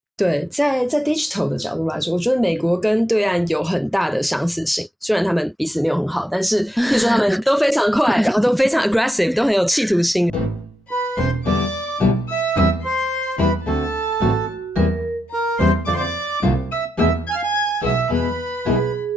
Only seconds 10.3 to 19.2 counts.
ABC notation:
X:1
M:4/4
L:1/16
Q:1/4=108
K:Am
V:1 name="Violin"
z4 b2 c'2 d'4 z2 e'2 | e'2 c'4 b2 a6 z2 | z4 _b2 c'2 d'/2 c'/2 d'3 z2 e'2 | e'2 ^g'/2 f'/2 g'3 e'2 b6 z2 |]
V:2 name="Bandoneon"
z4 B2 c2 d4 z2 e2 | e2 c4 B2 A6 z2 | z4 _B2 c2 d/2 c/2 d3 z2 e2 | e2 ^g/2 f/2 g3 e2 B6 z2 |]
V:3 name="Vibraphone"
z16 | z12 ^F4 | _B3 z12 z | z12 ^G4 |]
V:4 name="Nylon-string guitar"
[E,A,CE]2 z4 [E,A,CE]2 [B,,D,G,B,E]2 z2 [B,,D,G,B,E]2 z2 | [E,G,CE]2 z4 [E,G,CE]2 [D,A,C^F]2 z2 [D,A,CF]2 z2 | [E,G,CE]2 z4 [E,G,CE]2 [D,A,CF]2 z2 [D,A,CF]2 z2 | [B,,E,^G,B,E]2 z4 [B,,E,G,B,E]2 [B,,E,G,B,E]2 z2 [B,,E,G,B,E]2 z2 |]
V:5 name="Double bass" clef=bass
A,,,2 z4 E,,,2 E,,2 z2 B,,,2 z2 | E,,2 z4 E,,2 D,,2 z2 A,,,2 z2 | E,,2 z4 E,,2 F,,2 z2 C,,2 z2 | E,,2 z4 B,,,2 E,,2 z2 B,,,2 z2 |]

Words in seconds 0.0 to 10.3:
对，在在 digital 的角度来说，我觉得美国跟对岸有很大的相似性。虽然他们彼此没有很好，但是比如说他们都非常快， 然后都非常 aggressive，都很有企图心。